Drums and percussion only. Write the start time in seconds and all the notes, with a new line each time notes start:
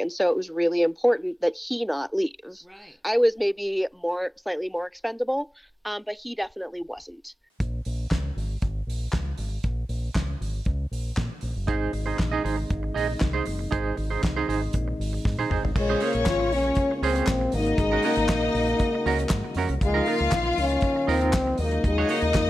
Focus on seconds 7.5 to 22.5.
7.60 kick, closed hi-hat
7.85 open hi-hat
8.11 kick, snare, clap, closed hi-hat
8.38 open hi-hat
8.62 kick, closed hi-hat
8.90 open hi-hat
9.13 kick, snare, clap, closed hi-hat
9.38 open hi-hat
9.63 kick, closed hi-hat
9.89 open hi-hat
10.15 kick, snare, clap, closed hi-hat
10.42 open hi-hat
10.65 kick, closed hi-hat
10.93 open hi-hat
11.17 kick, snare, clap, closed hi-hat
11.41 open hi-hat
11.68 kick, closed hi-hat
11.93 open hi-hat
12.19 kick, snare, clap, closed hi-hat
12.46 open hi-hat
12.70 kick, closed hi-hat
12.97 open hi-hat
13.20 kick, snare, clap, closed hi-hat
13.46 open hi-hat
13.72 kick, closed hi-hat
13.97 open hi-hat
14.23 kick, snare, clap, closed hi-hat
14.50 open hi-hat
14.73 kick, closed hi-hat
15.01 open hi-hat
15.25 kick, snare
15.39 high tom
15.51 mid tom
15.65 floor tom
15.76 kick, crash
16.00 open hi-hat
16.13 closed hi-hat
16.26 kick, snare, clap, closed hi-hat
16.52 open hi-hat
16.63 closed hi-hat
16.75 kick, closed hi-hat
17.03 open hi-hat
17.15 closed hi-hat
17.27 kick, snare, clap, closed hi-hat
17.52 open hi-hat
17.65 closed hi-hat
17.78 kick, closed hi-hat
18.02 open hi-hat
18.16 closed hi-hat
18.28 kick, snare, clap, closed hi-hat
18.55 open hi-hat
18.67 closed hi-hat
18.79 kick, closed hi-hat
19.06 open hi-hat
19.19 closed hi-hat
19.29 kick, snare, clap, closed hi-hat
19.55 open hi-hat
19.69 closed hi-hat
19.81 kick, closed hi-hat
20.06 open hi-hat
20.19 closed hi-hat
20.31 kick, snare, clap, closed hi-hat
20.58 open hi-hat
20.69 closed hi-hat
20.81 kick, closed hi-hat
21.09 open hi-hat
21.21 closed hi-hat
21.33 kick, snare, clap, closed hi-hat
21.58 open hi-hat
21.71 closed hi-hat
21.84 kick, closed hi-hat
22.09 open hi-hat
22.22 closed hi-hat
22.34 kick, snare, clap, closed hi-hat